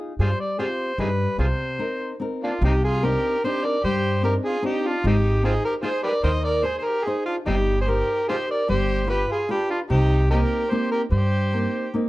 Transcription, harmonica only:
0.21 0.30 F4 medium
0.21 0.29 G#4 medium
0.21 0.39 C5 loud
0.40 0.58 D5 medium
0.59 0.66 F4 medium
0.59 0.67 G#4 medium
0.59 0.96 C5 medium
1.00 1.08 D#4 medium
1.00 1.08 G#4 medium
1.00 1.37 B4 medium
1.39 1.46 F4 soft
1.39 1.46 G#4 soft
1.39 2.17 C5 medium
2.44 2.50 A#3 soft
2.44 2.52 D4 soft
2.44 2.62 F4 medium
2.65 2.72 C4 medium
2.65 2.72 D#4 medium
2.65 2.83 G4 medium
2.84 3.06 G#4 medium
3.05 3.44 A#4 medium
3.44 3.66 C5 medium
3.64 3.84 D5 loud
3.84 4.21 C5 medium
4.25 4.34 A#4 medium
4.45 4.63 G#4 medium
4.66 4.89 G4 medium
4.87 5.05 F4 medium
5.07 5.15 C4 medium
5.07 5.15 D#4 medium
5.07 5.42 G4 medium
5.45 5.52 C4 medium
5.45 5.52 F4 medium
5.45 5.63 G#4 medium
5.65 5.73 A#4 loud
5.83 5.89 F4 medium
5.83 5.90 G#4 medium
5.83 6.02 C5 medium
6.03 6.10 G4 medium
6.03 6.12 B4 medium
6.03 6.22 D5 loud
6.24 6.30 A#4 medium
6.24 6.31 C5 medium
6.24 6.43 D#5 loud
6.44 6.65 D5 medium
6.63 6.78 C5 medium
6.78 6.85 C5 medium
6.84 7.05 A#4 medium
7.04 7.25 G#4 medium
7.26 7.35 F4 medium
7.47 7.56 C4 medium
7.47 7.55 D#4 medium
7.47 7.79 G4 medium
7.81 7.91 C5 medium
7.89 8.28 A#4 medium
8.29 8.36 F4 medium
8.29 8.35 G#4 medium
8.29 8.48 C5 medium
8.51 8.69 D5 medium
8.69 9.07 C5 medium
9.10 9.29 B4 medium
9.32 9.49 G#4 medium
9.51 9.70 G4 medium
9.70 9.79 F4 medium
9.91 10.28 G4 loud
10.30 10.39 D#4 medium
10.30 10.37 G4 medium
10.30 10.72 A#4 medium
10.70 10.91 C5 medium
10.92 11.01 A#4 medium
11.12 11.90 C5 medium

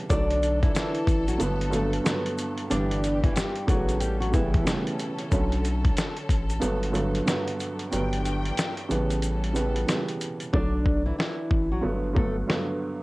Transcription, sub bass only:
0.10 0.69 B1 loud
1.07 1.37 A1 medium
1.41 1.99 G1 loud
2.71 3.30 G1 loud
3.68 4.62 A1 loud
5.32 5.91 B1 loud
6.29 6.59 A1 loud
6.63 7.21 G1 loud
7.93 8.52 G1 loud
8.91 9.84 A1 loud
10.54 11.12 B1 loud
11.51 11.80 A1 medium
11.84 12.43 G1 loud

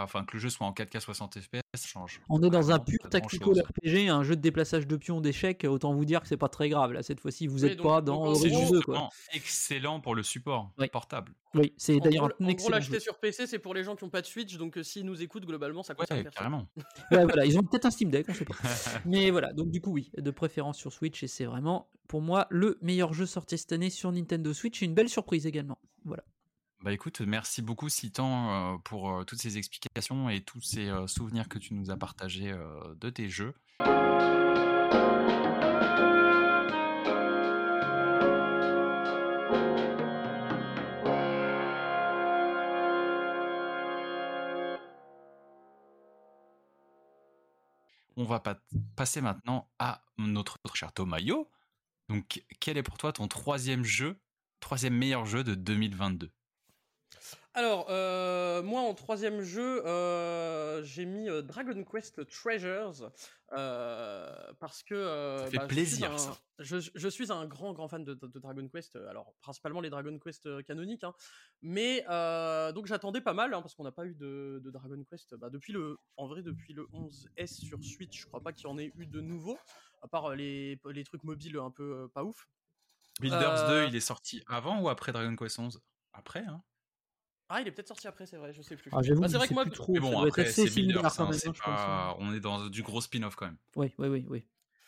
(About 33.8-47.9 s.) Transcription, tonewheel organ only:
33.80 34.86 C#4 medium
33.85 34.90 F3 medium
33.85 34.90 G#3 medium
33.85 35.95 G#4 medium
34.91 35.96 F#3 medium
34.91 35.96 A#3 medium
34.91 35.96 C5 medium
35.98 38.19 D#3 medium
35.98 38.19 C#4 soft
35.98 41.02 G#4 medium
35.98 38.19 C5 medium
38.20 39.49 F3 medium
38.20 39.49 G#3 medium
38.20 39.49 C#4 medium
39.51 41.04 F#3 medium
39.51 41.04 A#3 soft
39.51 41.04 C5 soft
41.06 44.75 F3 soft
41.06 44.76 C#4 medium
41.06 44.75 G#4 medium
41.06 44.75 C5 soft

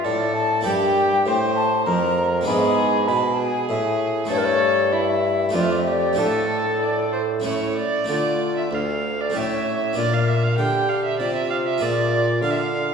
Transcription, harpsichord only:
0.00 0.60 D4 medium
0.00 0.61 A4 medium
0.05 0.62 A2 medium
0.61 1.22 A#3 medium
0.61 2.42 E4 medium
0.61 2.42 G4 medium
0.65 1.22 G2 medium
1.26 1.82 A2 medium
1.86 2.43 F2 medium
2.41 3.63 G#3 medium
2.41 3.64 B3 medium
2.41 3.64 D4 medium
2.46 3.04 G#2 medium
2.46 4.25 E4 medium
3.09 3.66 B2 medium
3.69 4.26 A2 medium
4.25 5.48 A3 medium
4.25 5.48 E4 medium
4.29 5.50 G2 medium
5.49 6.12 A3 soft
5.49 6.13 D4 soft
5.49 6.15 F4 soft
5.53 6.14 F2 medium
6.13 7.39 A3 medium
6.13 7.40 D4 medium
6.13 7.41 F4 medium
6.17 7.41 A2 medium
7.40 8.03 A3 soft
7.40 8.06 C#4 soft
7.40 8.07 E4 soft
7.44 7.74 A2 medium
8.04 9.28 A3 soft
8.04 9.29 D4 soft
8.04 9.30 F4 soft
8.09 8.68 D3 soft
8.71 9.30 D2 soft
9.30 9.92 A3 soft
9.30 9.93 C#4 soft
9.30 9.94 G4 soft
9.34 9.92 A2 soft
9.93 10.54 A#2 soft
9.93 11.75 D4 soft
9.93 11.76 F4 soft
10.58 11.16 D3 soft
11.20 11.77 C3 soft
11.78 12.39 A#2 medium
11.78 12.93 F4 soft
11.78 12.93 G#4 soft
12.43 12.93 D3 soft

